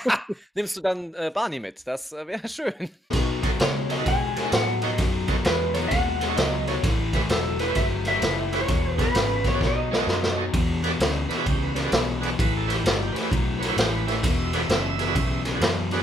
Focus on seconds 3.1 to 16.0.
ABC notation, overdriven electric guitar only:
X:1
M:4/4
L:1/8
Q:"Swing" 1/4=130
K:E
V:1 name="Overdriven electric guitar" clef=bass
[B,,F,] [B,,F,] [B,,G,] [B,,F,] [B,,G,] [B,,G,] [B,,F,] [B,,F,] | [B,,F,] [B,,F,] [B,,G,] [B,,F,] [B,,G,] [B,,G,] [B,,F,] [B,,F,] | [A,,E,] [A,,E,] [A,,F,] [A,,E,] [A,,F,] [A,,F,] [A,,E,] [A,,E,] | [E,,B,,] [E,,B,,] [E,,C,] [E,,B,,] [B,,F,] [B,,G,] [B,,F,] [B,,F,] |
[E,,B,,] [E,,B,,] [E,,C,] [E,,B,,] [E,,C,] [E,,C,] [E,,B,,] [E,,B,,] | [A,,E,] [A,,E,] [A,,F,] [A,,E,] [A,,F,] [A,,F,] [A,,E,] [A,,E,] | [E,,B,,] [E,,B,,] [E,,C,] [E,,B,,] [E,,C,] [E,,C,] [E,,B,,] [E,,B,,] |]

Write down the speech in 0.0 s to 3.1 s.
Nimmst du dann äh, Barney mit? Das äh, wäre schön.